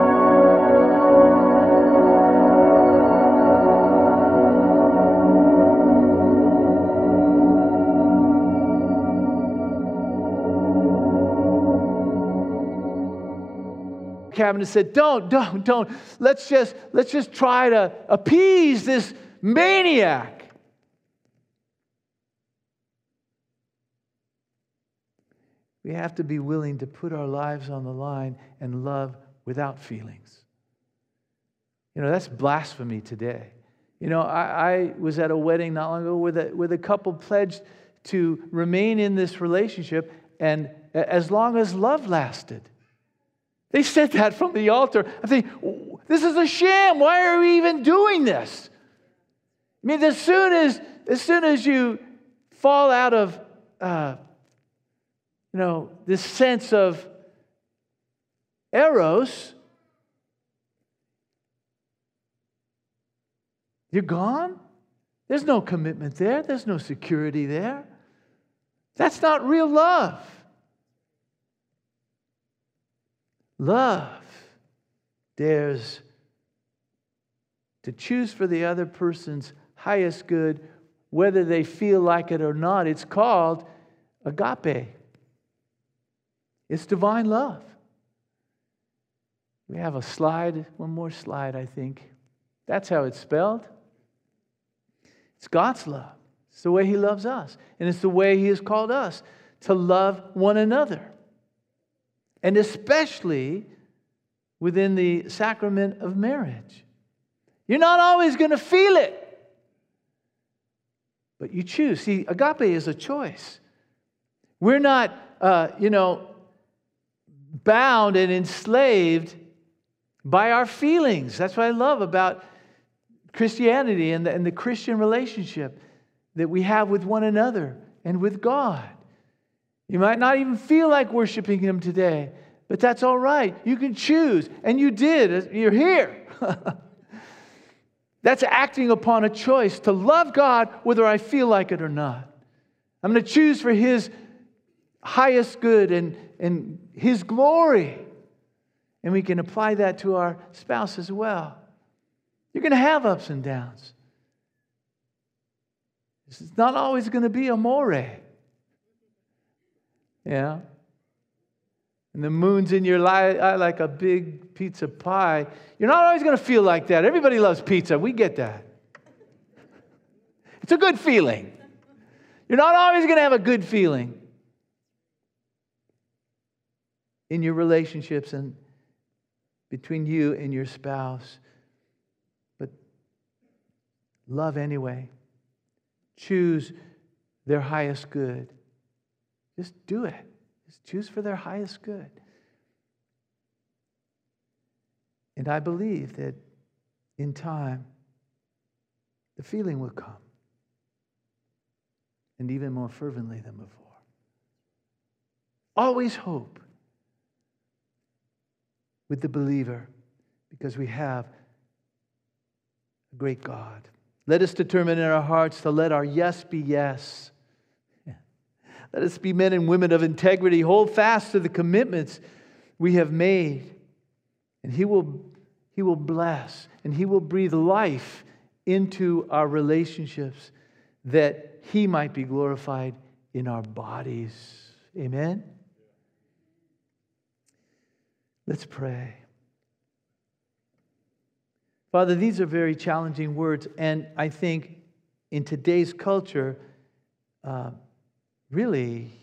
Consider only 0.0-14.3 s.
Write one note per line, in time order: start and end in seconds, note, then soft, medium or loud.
0.00 8.81 B1 medium
0.00 8.81 F#2 medium
0.00 8.82 B3 medium
0.00 8.84 D4 medium
0.00 8.84 F#4 medium
0.00 8.84 C#5 medium
8.82 13.07 B1 medium
8.82 13.07 F#2 medium
8.82 13.08 B3 medium
9.00 13.25 D4 medium
9.16 13.41 F#4 medium
9.35 13.60 C#5 medium